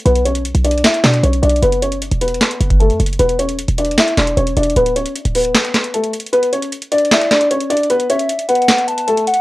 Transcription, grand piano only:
\new Staff \with { instrumentName = "Grand piano" } { \time 4/4 \key fis \phrygian \tempo 4 = 153 <b b'>8 <cis' cis''>8 r8 <d' d''>8 <e' e''>8 <d' d''>8 <cis' cis''>8 <d' d''>8 | <b b'>8 <cis' cis''>8 r8 <b b'>4. <a a'>8 r8 | <b b'>8 <cis' cis''>8 r8 <d' d''>8 <e' e''>8 <d' d''>8 <cis' cis''>8 <d' d''>8 | <b b'>8 <cis' cis''>8 r8 <b b'>4. <a a'>8 r8 |
<b b'>8 <cis' cis''>8 r8 <d' d''>8 <e' e''>8 <d' d''>8 <cis' cis''>8 <d' d''>8 | <b b'>8 <cis' cis''>8 r8 <b b'>4. <a a'>8 r8 | }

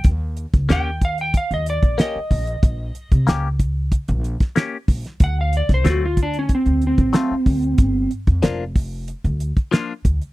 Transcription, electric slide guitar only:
\new Staff \with { instrumentName = "Electric slide guitar" } { \time 4/4 \key ees \lydian \tempo 4 = 93 r4 g''8 f''16 g''16 f''16 ees''16 d''8 ees''4~ | ees''4 r2. | fis''16 eis''16 d''16 c''16 fis'16 eis'16 d'16 cis'16 c'8 c'4.~ | c'8 r2. r8 | }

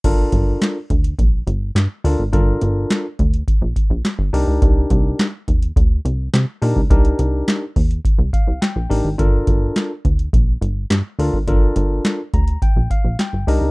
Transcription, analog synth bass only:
\new Staff \with { instrumentName = "Analog synth bass" } { \clef bass \time 4/4 \key g \minor \tempo 4 = 105 g,,8 g,,8 r8 d,8 bes,,8 g,,8 g,16 r16 d,16 aes,,16 | g,,8 g,,8 r8 d,8 r16 bes,,16 r16 bes,,16 r16 g,,16 c,16 cis,16 | c,8 c,8 r8 ees,8 d,8 c,8 c16 r16 bes,16 cis,16 | c,8 c,8 r8 ees,8 r16 c,16 r16 c,16 r16 bes,,16 a,,16 aes,,16 |
g,,8 g,,8 r8 d,8 bes,,8 g,,8 g,16 r16 d,16 aes,,16 | g,,8 g,,8 r8 d,8 r16 bes,,16 r16 bes,,16 r16 g,,16 c,16 cis,16 | }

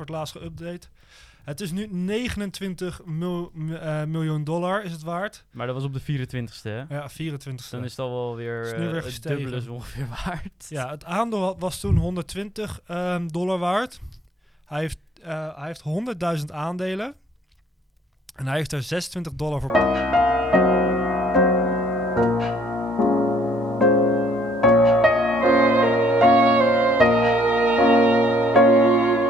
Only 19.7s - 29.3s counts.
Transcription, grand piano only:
\new Staff \with { instrumentName = "Grand piano" } { \time 3/4 \key bes \minor \tempo 4 = 75 << { ees''8 f''8 ees''4 c''4 | bes'2 c''4 | des''8 ees''4. f''4 | ees''2 des''4 | } \\ { c,4 <ges c' ges'>4 <ges c' ges'>4 | bes,,4 <aes des' f'>4 <aes des' f'>4 | bes,,4 <bes des' f'>4 <bes des' f'>4 | bes,,4 <bes des' f'>4 <bes des' f'>4 | } >> }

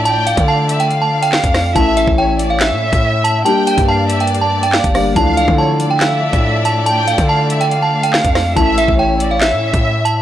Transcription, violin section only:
\new Staff \with { instrumentName = "Violin section" } { \time 4/4 \key d \minor \tempo 4 = 141 g''4 f''8 e''8 f''2 | e''4 cis''8 d''8 e''2 | g''4 f''8 e''8 d''4. d''8 | f''4 cis''8 d''8 e''2 |
g''4 f''8 e''8 f''2 | e''4 cis''8 d''8 e''2 | }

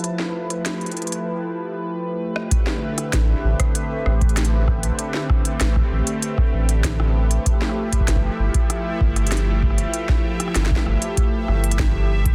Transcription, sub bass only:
\new Staff \with { instrumentName = "Sub bass" } { \clef bass \time 4/4 \key a \minor \tempo 4 = 97 r1 | r4 a,,16 r16 a,,16 r8. a,,4. | r4 a,,16 r16 a,,16 r8. a,,4. | r4 g,,16 r16 g,,16 r8. g,,4. |
r4 g,,16 r16 g,,16 r8. g,,8. g,,8. | }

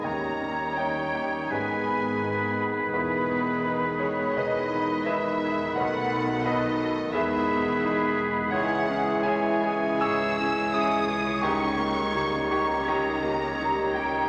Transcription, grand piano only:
\new Staff \with { instrumentName = "Grand piano" } { \time 4/4 \key dis \phrygian \tempo 4 = 84 << { <dis'' g'' ais''>4 <cis'' dis'' g''>4 <b' dis'' gis''>4. r8 | <e' gis' b'>4. cis''8 <gis' b' dis''>4 <gis' b' e''>4 | <b' dis'' fis''>4 <a' b' dis''>4 <gis' b' e''>4. r8 | <cis'' fis''>4 <cis'' e'' gis''>4 <gis'' cis''' e'''>4 dis'''4 |
<g'' ais'' cis'''>4. cis'''8 <dis'' g'' ais''>4. g''8 | } \\ { dis,8 cis'8 dis'8 g'8 gis,8 b8 dis'8 gis'8 | e,8 b8 dis'8 gis'8 b,8 b8 dis'8 gis'8 | b,,8 b8 dis'8 a'8 e,8 b8 dis'8 gis'8 | cis,8 cis'8 e'8 gis'8 gis,8 cis'8 e'8 gis'8 |
cis,8 ais8 dis'8 g'8 cis,8 ais8 dis'8 g'8 | } >> }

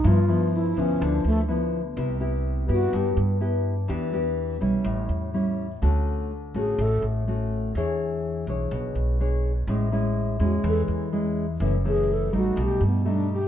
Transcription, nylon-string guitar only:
\new Staff \with { instrumentName = "Nylon-string guitar" } { \time 4/4 \key a \lydian \tempo 4 = 125 << { <f b e'>8 <f b e'>4 <f b e'>4. <f b e'>8 r8 | <b e' g'>8 <b e' g'>4 <b e' g'>4. <b e' g'>8 r8 | <b d' g'>8 <b d' g'>4 <g cis' e'>4. <g cis' e'>8 r8 | <a cis' fis'>4 r8 <a cis' fis'>4. <a cis' fis'>4 |
<d' gis' cis''>4. <d' gis' cis''>4. <d' gis' cis''>8 r8 | <gis cis' e'>8 <gis cis' e'>4 <gis cis' e'>4. <gis cis' e'>8 r8 | <e a cis'>8 <e a cis'>4 <g a dis'>4. <g a dis'>8 r8 | } \\ { g,2 d2 | c2 g,2 | e2 a,2 | d2 a,2 |
e2 b,2 | a,2 e2 | fis,2 b,2 | } >> }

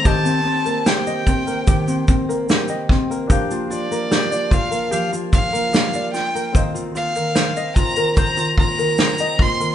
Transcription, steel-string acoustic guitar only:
\new Staff \with { instrumentName = "Steel-string acoustic guitar" } { \time 4/4 \key g \minor \tempo 4 = 74 ees16 bes16 c'16 bes16 c'16 g'16 c'16 bes16 ees16 bes16 c'16 bes16 c'16 g'16 c'16 bes16 | f16 bes16 d'16 bes16 d'16 f'16 d'16 bes16 f16 bes16 d'16 bes16 d'16 f'16 d'16 bes16 | ees16 ees16 bes16 ees16 bes16 c'16 bes16 ees16 ees16 ees16 bes16 ees16 bes16 c'16 bes16 ees16 | }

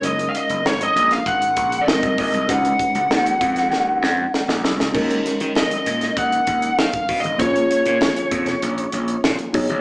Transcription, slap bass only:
\new Staff \with { instrumentName = "Slap bass" } { \clef bass \time 4/4 \key dis \minor \tempo 4 = 98 fis,,8 r16 fis,,16 gis,,8 ais,,8 gis,,8 ais,,8 gis,,16 bis,,16 ais,,16 bis,,16 | cis,8 r16 cis,16 dis,8 eis,8 dis,8 eis,8 r16 ais,,16 b,,16 cis,16 | dis,8 r16 dis16 r8 ais,8 dis,8 dis,8 dis16 r16 b,16 gis,,16 | ais,,8 r16 ais,16 r8 eis,8 ais,,8 ais,,8 ais,16 r16 b,,16 ais,,16 | }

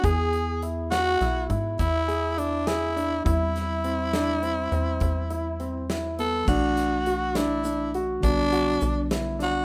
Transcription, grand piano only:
\new Staff \with { instrumentName = "Grand piano" } { \time 11/8 \key e \minor \tempo 4 = 102 gis'4 e'8 fis'8 e'8 e'4 gis'8 e'8 gis'8 d'8 | e'4 c'8 d'8 c'8 c'4 e'8 c'8 e'8 b8 | d'4 fis'8 d'8 d'8 fis'4 fis'8 d'8 e'8 d'8 | }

